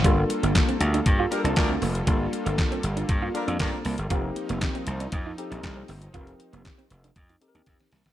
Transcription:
<<
  \new Staff \with { instrumentName = "Tine electric piano" } { \time 4/4 \key g \minor \tempo 4 = 118 <bes d' f' a'>4. r4 <bes d' f' g' a'>4 r8 | <bes d' f' a'>4. r4 <bes d' f' a'>4 r8 | <c' ees' g' bes'>4. r4 <c' ees' g' a'>4 r8 | <c' ees' g' bes'>4. r4 <c' ees' g' a' bes'>4 r8 | }
  \new Staff \with { instrumentName = "Analog synth pad" } { \time 4/4 \key g \minor << { <g f' a'>1~ | <g f' a'>1 | <f c' ees'>1~ | <f c' ees'>1 | } \\ { bes1~ | bes1~ | bes1~ | bes1 | } >> }
  \new Staff \with { instrumentName = "Clean electric guitar" } { \time 4/4 \key g \minor g16 r8 bes16 r16 c'16 r16 d'16 r16 f'16 r16 d'16 r16 c'16 bes16 r16 | g16 r8 bes16 r16 c'16 r16 d'16 r16 f'16 r16 d'16 r16 c'16 bes16 r16 | f'16 r8 bes16 r16 c'16 r16 d'16 r16 ees'16 r16 d'16 r16 c'16 bes16 r16 | f'16 r8 bes16 r16 c'16 r16 d'16 r16 ees'16 r16 d'16 r16 c'16 bes16 r16 | }
  \new Staff \with { instrumentName = "Horn section" } { \time 4/4 \key g \minor r2 r8 <f bes d' bes'>16 r16 <f bes d' bes'>8 r8 | r2 r8 <f bes d' bes'>16 r16 <f bes d' bes'>8 r8 | r1 | r1 | }
  \new Staff \with { instrumentName = "Slap bass" } { \clef bass \time 4/4 \key g \minor g,,8 r16 g,,16 r8 d,8 g,8 r16 c,16 d,8 f,,8 | g,,8 r16 g,,16 r8 g,,8 g,8 r16 f,16 g,16 r16 c,16 g,,16 | f,,8 r16 f,,16 r8 c,8 f,8 r16 bes,,16 c,8 g,,8 | f,,8 r16 f,,16 r8 f,,8 f,8 r16 ees,16 f,16 r16 c,16 g,,16 | }
  \new DrumStaff \with { instrumentName = "Drums" } \drummode { \time 4/4 <hh bd>8 hh16 hh16 <hc hh bd sn>16 hh16 hh16 hh16 <hh bd>8 hh16 hh16 <hc hh bd sn>8 hho16 hh16 | <hh bd>8 hh16 hh16 <hc hh bd sn>16 hh16 hh16 hh16 <hh bd>8 hh16 hh16 <hc hh bd sn>8 hho16 hh16 | <hh bd>8 hh16 hh16 <hc hh bd sn>16 hh16 hh16 hh16 <hh bd>8 hh16 hh16 <hc hh bd sn>8 hho16 hh16 | <hh bd>16 hh16 hh16 hh16 <hc hh bd sn>16 hh16 hh16 hh16 <hh bd>16 hh16 hh16 hh16 <hh bd sn>16 <hh sn>16 <hho sn>16 <hh sn>16 | }
>>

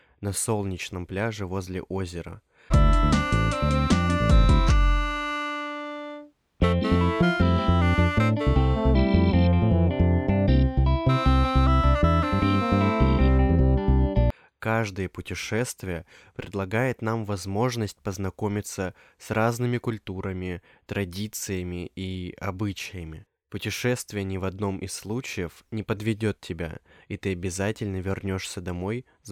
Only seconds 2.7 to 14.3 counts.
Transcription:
<<
  \new Staff \with { instrumentName = "Clean electric guitar" } { \time 5/4 \key f \major \tempo 4 = 155 d'4 c'4 d'8 c'4 d'4 e'8 | r1 r4 | c'4 e'4 c'8 c'4 d'4 d'8 | c'4 e'4 c'8 c'4 d'4 d'8 |
c'4 e'4 c'8 c'4 d'4 d'8 | c'4 e'4 c'8 c'4 d'4 d'8 | }
  \new Staff \with { instrumentName = "Tenor saxophone" } { \time 5/4 \key f \major e'4 d'4 c'4 d'4 c'4 | d'1 r4 | a8 a4 f'8 e'4 d'4 c'8 a8~ | a4 r1 |
r4. c'4. e'8. d'16 e'8 c'8~ | c'2~ c'8 r2 r8 | }
  \new Staff \with { instrumentName = "Tonewheel organ" } { \time 5/4 \key f \major r1 r4 | r1 r4 | r8 <g a c' e'>8 r4 <g a c' g'>8 r2 r8 | r4 <g a c' e'>4 <g a c' e'>8 r2 r8 |
<g bes d' e'>8 r1 r8 | <g bes d' g'>8 r4 <g bes d' g'>8 r2. | }
  \new Staff \with { instrumentName = "Trombone" } { \clef bass \time 5/4 \key f \major r1 r4 | r1 r4 | r1 r4 | r8 a8 g4 f4 e8 c4.~ |
c8 r1 r8 | r8 bes8 a4 g4 g4.~ g16 r16 | }
  \new Staff \with { instrumentName = "Fingered electric bass" } { \clef bass \time 5/4 \key f \major d,8 r16 d,8 r16 a,,8 r16 d,8. f,8. a,,8. d,16 r16 | r1 r4 | f,8 r16 f,8 r16 f16 r16 f,8 r16 f,8. f,16 r16 a,8 r16 c,16 | c,8 r16 c,8 r16 f,8 f,8. a,16 f,8 r16 f,8 r16 g,8 |
c,8 r16 c,8 r16 c16 r16 c,8 r16 c,8. c,16 r16 e,8 r16 g,16 | g,8 r16 g,8 r16 c,8 c,8. e,16 c,8 r16 c,8 r16 bes,,8 | }
  \new DrumStaff \with { instrumentName = "Drums" } \drummode { \time 5/4 <hh bd>8 hh8 <hh sn>8 hh8 hh8 hh8 <hh sn>8 hh8 <hh bd>8 <hh bd>8 | <hc bd>4 r4 r4 r4 r4 | r4 r4 r4 r4 r4 | r4 r4 r4 r4 r4 |
r4 r4 r4 r4 r4 | r4 r4 r4 r4 r4 | }
>>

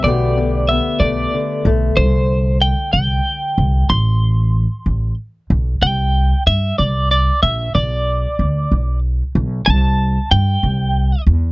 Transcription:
<<
  \new Staff \with { instrumentName = "Clean electric guitar" } { \time 6/8 \key c \major \tempo 4. = 62 d''4 e''8 d''4 r8 | c''4 g''8 g''4. | c'''2 r4 | g''4 e''8 d''8 d''8 e''8 |
d''2 r4 | a''4 g''4. r8 | }
  \new Staff \with { instrumentName = "Steel-string acoustic guitar" } { \time 6/8 \key c \major << { <d a b g'>4 b8 a4 a8 | r2. | r2. | r2. |
r2. | r2. | } \\ { b,8 d4. d4~ | d2. | r2. | r2. |
r2. | r2. | } >> }
  \new Staff \with { instrumentName = "Upright bass" } { \clef bass \time 6/8 \key c \major b,,4. b,,8 r8 b,,8 | c,4. c,8 r8 c,8 | a,,4. a,,8 r8 b,,8 | c,4 g,8 c,4 bes,,8 |
b,,4 d,8 b,,4 b,,8 | c,4 g,8 c,4 e,8 | }
>>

